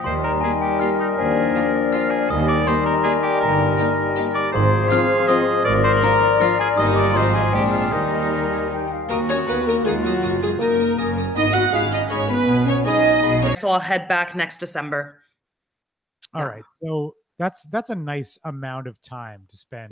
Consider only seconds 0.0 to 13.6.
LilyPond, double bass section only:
\new Staff \with { instrumentName = "Double bass section" } { \clef bass \time 3/4 \key ees \major \tempo 4 = 160 ees,4 r2 | ees,4 r2 | ees,4 r2 | g,,4 r2 |
aes,,4 r2 | aes,,4 r2 | g,,4 aes,,4 bes,,4 | ees,2~ ees,8 r8 |
\key ees \minor ees,4 ees,4 ees,4 | ges,,4 ges,,4 ges,,4 | aes,,4 aes,,4 aes,,4 | ces,4 ces,4 ces,4 | }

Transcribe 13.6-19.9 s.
So I'll head back next December. All yeah. right. So that's that's a nice amount of time to spend.